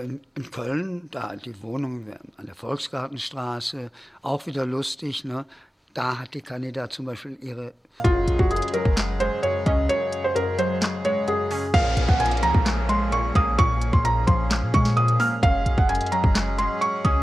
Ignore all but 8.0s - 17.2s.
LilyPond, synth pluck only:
\new Staff \with { instrumentName = "Synth pluck" } { \clef bass \time 4/4 \key bes \minor \tempo 4 = 130 ges,4 ges,8 ges4 aes8 ges,8 des'8 | ges,4 ges,8 ges4 aes8 ges,8 des'8 | bes,4 bes,8 f4 aes8 bes,8 bes8 | bes,4 bes,8 f4 aes8 bes,8 bes8 |
ges,4 ges,8 ges4 aes4 des'8 | }